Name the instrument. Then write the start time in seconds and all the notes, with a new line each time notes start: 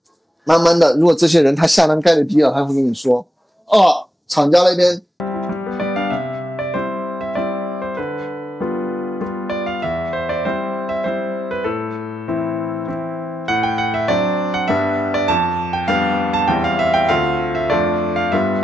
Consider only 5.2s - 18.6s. grand piano
Already playing: G3 C4 E4 G4
5.34 E4
5.49 G3
5.66 B3
5.80 G3 D5
5.96 D4 F5
6.10 C3 E5
6.59 D5
6.74 G3 C4 E4 C5
7.21 E5
7.35 G3 C4 E4 D5
7.82 C5
7.97 D3 B4
8.61 G3 B3 F4
9.21 G3 B3 F4
9.50 D5
9.66 F5
9.82 E2 E5
10.13 C5
10.29 D5
10.45 G3 C4 E4 C5
10.89 E5
11.04 G3 C4 E4 C5
11.51 B4
11.64 A2 A4
12.28 E3 C4 E4
12.88 E3 C4 E4
13.48 A2 F#5
13.63 G5
13.78 F#5
13.94 E5
14.08 F#3 C4 D4 D5
14.54 F#5
14.68 G2 G3 B3 D4 E5
15.14 D5
15.28 F2 A5
15.73 G5
15.88 G3 B3 D4 F5
16.33 A5
16.48 E2 G3 C4 E4 G5
16.64 F5
16.79 E5
16.94 G5
17.09 D2 A3 C4 F4 F5
17.55 E5
17.70 F2 A3 D4 F4 D5
18.16 F5
18.32 G2 G3 B3 F4 E5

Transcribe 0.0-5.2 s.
慢慢的，如果这些人他下单概率低了，他会跟你说，哦，厂家那边